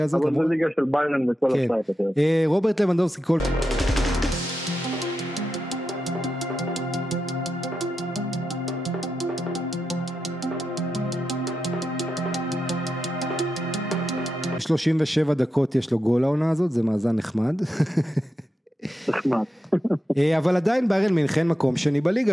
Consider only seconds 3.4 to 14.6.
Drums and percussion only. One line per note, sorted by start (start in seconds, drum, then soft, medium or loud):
3.45 snare soft
3.45 closed hi-hat medium
3.62 snare loud
3.62 closed hi-hat medium
3.62 closed hi-hat loud
3.71 snare loud
3.71 closed hi-hat medium
3.80 kick medium
3.80 snare loud
3.80 snare medium
3.80 closed hi-hat medium
3.88 kick loud
3.88 snare medium
3.88 closed hi-hat soft
3.97 snare loud
3.97 snare medium
3.97 closed hi-hat medium
3.97 closed hi-hat loud
4.06 snare medium
4.06 closed hi-hat soft
4.14 closed hi-hat medium
4.23 snare medium
4.32 closed hi-hat medium
4.32 crash medium
4.49 closed hi-hat medium
4.67 closed hi-hat medium
4.76 closed hi-hat soft
4.84 closed hi-hat medium
4.93 snare soft
5.02 closed hi-hat medium
5.19 closed hi-hat medium
5.37 closed hi-hat medium
5.54 closed hi-hat medium
5.71 closed hi-hat medium
5.89 snare soft
5.89 closed hi-hat medium
6.06 closed hi-hat medium
6.15 snare medium
6.24 closed hi-hat medium
6.41 closed hi-hat medium
6.50 snare soft
6.59 closed hi-hat medium
6.67 snare soft
6.76 closed hi-hat medium
6.85 closed hi-hat soft
6.94 closed hi-hat medium
7.11 closed hi-hat medium
7.28 closed hi-hat medium
7.46 closed hi-hat medium
7.55 closed hi-hat soft
7.63 closed hi-hat medium
7.72 snare soft
7.81 closed hi-hat medium
7.98 closed hi-hat medium
8.16 closed hi-hat medium
8.33 closed hi-hat medium
8.51 closed hi-hat medium
8.68 snare soft
8.68 closed hi-hat medium
8.85 closed hi-hat medium
8.94 snare medium
9.03 closed hi-hat medium
9.20 closed hi-hat medium
9.29 snare soft
9.38 closed hi-hat medium
9.46 snare soft
9.55 closed hi-hat medium
9.64 closed hi-hat soft
9.73 closed hi-hat medium
9.90 closed hi-hat medium
10.07 closed hi-hat medium
10.25 closed hi-hat medium
10.34 closed hi-hat soft
10.42 closed hi-hat medium
10.51 snare soft
10.60 closed hi-hat medium
10.77 closed hi-hat medium
10.95 closed hi-hat medium
11.12 closed hi-hat medium
11.30 closed hi-hat medium
11.47 snare soft
11.47 closed hi-hat medium
11.64 closed hi-hat medium
11.73 snare soft
11.82 closed hi-hat medium
11.99 closed hi-hat medium
12.08 snare soft
12.17 closed hi-hat medium
12.26 snare soft
12.34 closed hi-hat medium
12.43 closed hi-hat soft
12.52 closed hi-hat medium
12.69 closed hi-hat medium
12.87 closed hi-hat medium
13.04 closed hi-hat medium
13.13 closed hi-hat soft
13.22 closed hi-hat medium
13.30 snare soft
13.39 closed hi-hat medium
13.56 closed hi-hat medium
13.74 closed hi-hat medium
13.91 snare loud
13.91 closed hi-hat medium
14.00 closed hi-hat soft
14.09 closed hi-hat medium
14.17 snare soft
14.26 closed hi-hat medium
14.44 closed hi-hat medium
14.52 snare medium